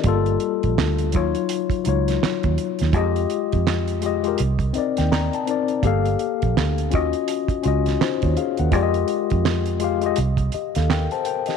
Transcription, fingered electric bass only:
0.05 G1
0.65 A#1
0.78 D2
1.16 D#2
1.87 C#2
2.24 muted fingered electric bass stroke
2.45 D#2
2.82 D#2
2.94 F2
3.54 F2
4.40 C2
4.77 muted fingered electric bass stroke
4.99 D#2
5.84 G1
6.44 A#1
6.57 D2
6.95 D#2
7.66 C#2
8.24 D#2
8.60 D#2
8.73 F2
9.32 F2
10.18 C2
10.54 muted fingered electric bass stroke
10.76 D#2

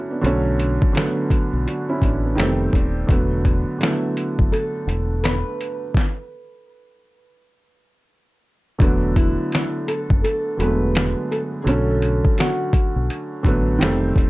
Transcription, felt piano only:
Already playing: D3 F#3 A3 B3 C#4 D4 E4 F#4
0.10 B3 D4
0.21 D3 F#3 A3
0.26 C#4
0.93 D3 F#3 A3
0.98 B3
1.67 D4 F#4
1.89 C#4 E4
2.02 B3 D4
2.25 B3
2.35 D#3 G3 A3
2.40 C4
3.07 D3 F#3 A3
3.12 B3
3.79 D3 F#3 A3
3.83 B3
8.79 D3 F#3 A3
8.83 B3
10.57 D3 F#3 G#3
10.62 B3
10.67 A3
11.64 D3 F#3 A3
11.69 C#4
13.43 D3 F#3 A3
13.47 B3
13.79 D#3 G3 A3
13.83 C4

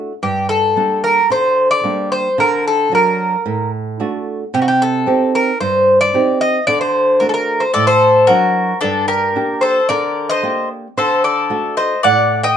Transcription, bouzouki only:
0.23 G4
0.49 A4
1.04 A#4
1.32 C5
1.71 D5
2.12 C5
2.40 A#4
2.68 A4
2.95 A#4
4.54 G4
4.62 F#4
4.68 G4
4.82 A4
5.35 A#4
5.61 C5
6.01 D5
6.41 D#5
6.67 D5
6.81 C5
7.20 A#4
7.29 A4
7.34 A#4
7.60 C5
7.74 D5
7.87 C5
8.27 A#4
8.81 A4
9.08 A#4
9.61 C5
9.89 D5
10.29 D#5
10.98 C5
11.24 D5
11.77 D#5
12.04 F#5
12.43 G5

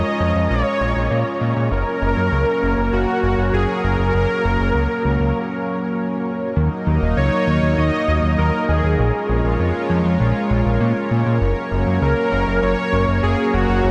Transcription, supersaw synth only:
Already playing: D#5
0.50 C#5
1.72 A#4
2.93 F#4
3.53 G#4
3.83 A#4
7.17 C#5
7.77 D#5
8.38 A#4
8.69 G#4
12.02 A#4
12.62 C#5
13.23 G#4
13.54 F#4

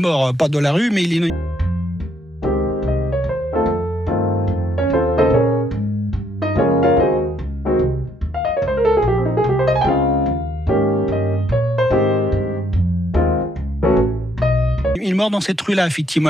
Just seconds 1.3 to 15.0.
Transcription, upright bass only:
Already playing: D#2
1.59 F2
2.00 D#2
2.43 C#2
2.70 muted upright bass stroke
2.82 C2
3.24 D#2
3.66 F2
4.06 G2
4.47 F2
4.90 D#2
5.30 A#2
5.71 G#2
6.13 G2
6.55 F2
6.97 D#2
7.39 C#2
7.79 C2
8.07 muted upright bass stroke
8.21 D#2
8.48 muted upright bass stroke
8.62 C#2
9.02 A#1
9.44 C2
9.84 C#2
10.26 D#2
10.67 G#2
11.08 G2
11.49 A#2
11.90 G#2
12.32 G2
12.73 F2
13.14 D#2
13.41 muted upright bass stroke
13.56 C#2
13.96 A1
14.38 B1
14.78 C#2

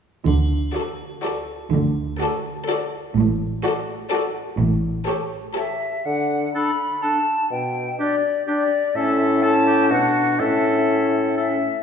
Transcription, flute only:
5.56 E5
6.05 F#5
6.55 B5
7.02 A5
7.51 G5
8.00 D5
8.48 D5
8.96 E5
9.42 A5
9.90 F#5
10.39 E5
11.36 E5

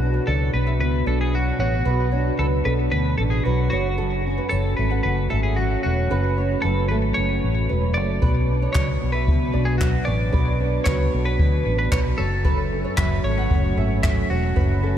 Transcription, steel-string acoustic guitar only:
Already playing: B2 B3 F#4
0.02 D4
0.28 F#3
0.54 B3
0.81 B2
1.07 D4
1.34 F#3
1.60 B3
1.87 B2
2.13 D4
2.41 F#3
2.66 B3
2.94 B2
3.21 D4
3.46 F#3
3.73 F#2
3.99 F#2
4.27 C#4
4.53 F#3
4.79 A3
5.05 F#2
5.32 C#4
5.58 F#3
5.84 A3
6.10 F#2
6.36 C#4
6.63 F#3
6.91 A3
7.17 F#2
7.69 F#3
7.97 A3
8.23 B2
8.51 D4
8.75 F#3
9.02 B3
9.29 B2
9.56 D4
9.81 F#3
10.08 B3
10.34 B2
10.61 D4
10.88 F#3
11.14 B3
11.40 B2
11.66 D4
11.92 F#3
12.19 F#2
12.45 F#2
12.73 C#4
12.98 F#3
13.26 A3
13.51 F#2
13.77 C#4
14.05 F#3
14.31 A3
14.58 F#2
14.83 C#4

